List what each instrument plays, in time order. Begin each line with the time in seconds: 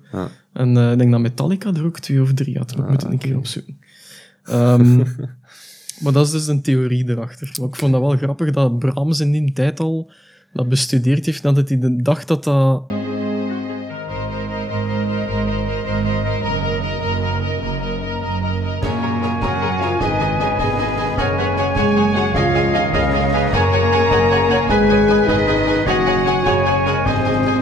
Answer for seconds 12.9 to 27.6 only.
Already playing: cello section G#2, harp G#2 G#3 G#4, french horn section C4, viola section G#4
12.90 violin section C5 D#5
13.08 harp C4
13.29 harp D#4
13.49 viola section F#4, harp G#4
13.69 harp C4, viola section G#4
13.89 harp D#3, viola section A#4
14.09 double bass section G#1, cello section G#2, harp G#2, viola section A#4, violin section C5 D#5
14.28 harp C4, viola section A#4, violin section C5 D#5
14.49 harp D#4, viola section A#4, violin section C5 D#5
14.68 double bass section G#1, cello section G#2, harp C4, viola section A#4, violin section C5 D#5
14.88 harp D#3, viola section A#4, violin section C5 D#5
15.07 harp D#4, viola section A#4, violin section C5 D#5
15.27 double bass section G#1, cello section G#2, harp G#2, viola section A#4, violin section C5 D#5
15.47 harp C4, viola section A#4, violin section C5 D#5
15.66 harp D#4, viola section A#4, violin section C5 D#5
15.85 double bass section G#1, cello section G#2, harp C4, viola section A#4, violin section C5 D#5
16.04 harp D#3, viola section A#4, violin section C5 D#5
16.24 harp D#4, viola section A#4, violin section C5 D#5
16.42 double bass section F#1, cello section F#2, harp F#2, violin section A#4 D#5, viola section A#4
16.62 harp A#3, violin section A#4 D#5, viola section A#4
16.81 harp D#4, violin section A#4 D#5, viola section A#4
17.00 double bass section F#1, cello section F#2, harp A#3, viola section A#4, violin section A#4 D#5
17.21 harp F#3, violin section A#4 D#5, viola section A#4
17.41 harp D#4, violin section A#4 D#5, viola section A#4
17.61 double bass section F#1, cello section F#2, harp F#2, violin section A#4 D#5, viola section A#4
17.81 harp A#3, violin section A#4 D#5, viola section A#4
18.01 harp D#4, violin section A#4 D#5, viola section A#4
18.21 double bass section F#1, cello section F#2, harp A#3, viola section A#4, violin section A#4 D#5
18.42 harp F#3, violin section A#4 D#5, viola section A#4
18.62 harp D#4, violin section A#4 D#5, viola section A#4
18.82 double bass section F#2, harp F#2, cello section A#2, french horn section A#3, viola section G#4, violin section A#4 C#5, oboe C#5, flute G#5, concert bass drum, snare, crash
19.02 harp C#3, viola section G#4, violin section A#4 C#5
19.22 harp F#4, viola section G#4, violin section A#4 C#5, snare
19.41 double bass section F#2, cello section F#3, french horn section F#4, harp G#4, viola section G#4, violin section A#4 C#5 F#5, clarinet A#4, concert bass drum, snare
19.61 viola section G#4, harp A#4, violin section A#4 C#5
19.80 cello section F3, french horn section F4, harp F#4, viola section G#4, violin section A#4 C#5 F5, snare
20.00 double bass section G#1, harp G#2, cello section D#3, french horn section D#4, viola section G#4, clarinet B4, violin section D#5 G#5, oboe D#5, concert bass drum, snare
20.20 harp D#3, viola section G#4, violin section D#5 G#5, snare
20.38 cello section C#3, french horn section C#4, harp D#4, viola section G#4, violin section C#5 D#5 G#5, snare
20.59 double bass section G#1, cello section B2, french horn section B3, harp G#4, clarinet G#4, viola section G#4, violin section B4 D#5 G#5, concert bass drum, snare
20.79 harp D#4, viola section G#4, violin section D#5 G#5
20.98 harp G#3, viola section G#4, violin section D#5 G#5
21.17 double bass section F#1, harp F#2, cello section C#3, french horn section C#4, viola section G#4 C#5, clarinet A#4, violin section C#5 F#5 G#5, oboe C#5, flute G#5, concert bass drum, snare
21.37 harp C#3, viola section G#4 C#5, clarinet B4, violin section F#5 G#5
21.57 harp F#4, viola section G#4 C#5, clarinet C#5, violin section F#5 G#5, snare
21.76 double bass section F#1, cello section G#3, french horn section G#4, viola section G#4 C#5, harp C#5, violin section F#5 G#5, concert bass drum, snare
21.96 harp G#4, viola section G#4 C#5, violin section F#5 G#5
22.15 cello section F#3, harp F#4, french horn section F#4, viola section G#4 C#5, violin section F#5 G#5, snare
22.34 double bass section C#2, timpani C#3, harp C#3, cello section F3, french horn section F4, viola section G#4 D#5, oboe D#5, flute F5, violin section F5 G#5, concert bass drum, snare
22.54 harp G#3, viola section G#4 D#5, violin section F5 G#5, snare
22.73 cello section D#3, french horn section D#4, harp F4, viola section G#4 D#5, violin section D#5 F5 G#5, snare
22.93 double bass section C#2, cello section C#3, french horn section C#4, viola section G#4 D#5, clarinet A#4, violin section C#5 F5 G#5, harp D#5, concert bass drum, snare
23.12 harp G#4, clarinet G#4, viola section G#4 D#5, violin section F5 G#5
23.33 harp F4, viola section G#4 D#5, clarinet B4, violin section F5 G#5
23.52 double bass section F#1, harp F#2, cello section A#3, viola section G#4 C#5, french horn section A#4, clarinet C#5, oboe C#5, violin section F#5 G#5 A#5, flute G#5, concert bass drum, snare, crash
23.72 harp C#3, viola section G#4 C#5, violin section F#5 G#5
23.92 harp F#4, viola section G#4 C#5, violin section F#5 G#5, snare
24.10 double bass section F#1, viola section G#4 C#5, harp C#5, clarinet D#5, violin section F#5 G#5, concert bass drum, snare
24.30 harp G#4, viola section G#4 C#5, clarinet C#5, violin section F#5 G#5
24.49 harp F#4, viola section G#4 C#5, clarinet C#5, violin section F#5 G#5, snare
24.68 double bass section G#1, harp G#2, cello section G#3, viola section G#4 B4, french horn section G#4, oboe B4, clarinet B4, violin section D#5 G#5, concert bass drum, snare
24.89 harp D#3, viola section G#4 B4, clarinet C#5, violin section D#5 G#5, snare
25.08 harp D#4, viola section G#4 B4, clarinet B4, violin section D#5 G#5, snare
25.27 double bass section G#1, cello section D#3, french horn section D#4, viola section G#4 B4, harp B4, violin section D#5 G#5, concert bass drum, snare
25.46 viola section G#4 B4, harp G#4, violin section D#5 G#5
25.66 harp D#4, viola section G#4 B4, violin section D#5 G#5
25.85 double bass section F#1, harp F#2, cello section F#3, french horn section F#4, viola section G#4 C#5, oboe C#5, clarinet D#5, violin section F#5 G#5, flute G#5, concert bass drum, snare
26.06 harp C#3, viola section G#4 C#5, violin section F#5 G#5
26.26 harp F#4, viola section G#4 C#5, violin section F#5 G#5, snare
26.45 double bass section F#1, cello section C#3, french horn section C#4, harp G#4, viola section G#4 C#5, violin section C#5 F#5 G#5, clarinet C#5, concert bass drum, snare
26.65 harp F#4, clarinet G#4, viola section G#4 C#5, violin section F#5 G#5
26.85 harp G#3, viola section G#4 C#5, clarinet A#4, violin section F#5 G#5, snare
27.04 double bass section G#1, harp G#2, timpani G#2, cello section C3, french horn section C4, viola section G#4, violin section C5 D#5 G#5, clarinet C5, oboe D#5, concert bass drum, snare
27.25 harp D#3, viola section G#4, violin section D#5 G#5
27.46 harp D#4, viola section G#4, violin section D#5 G#5